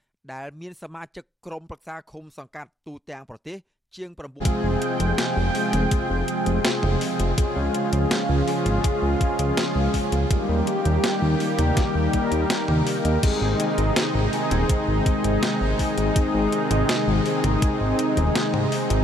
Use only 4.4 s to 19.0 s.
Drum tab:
CC |----------------|----------------|----------------|x---------------|
HH |x-xxx-oxx-xxx-ox|x-xxx-oxx-xxx-ox|x-xxx-oxx-xxx-ox|x-xxx-oxx-xxx-ox|
SD |----o-------o---|----o-------o---|----o---o---o---|----o-------o---|
T2 |-------o-----o--|----------------|-------o-----o--|----------------|
BD |o-------o-------|o-------o-o---o-|o-------o-o-----|o-------o-o---o-|

CC |----------------|
HH |x-xxx-oxx-xxx-ox|
SD |----o-------o---|
T2 |-------o-----o--|
BD |o-------o-------|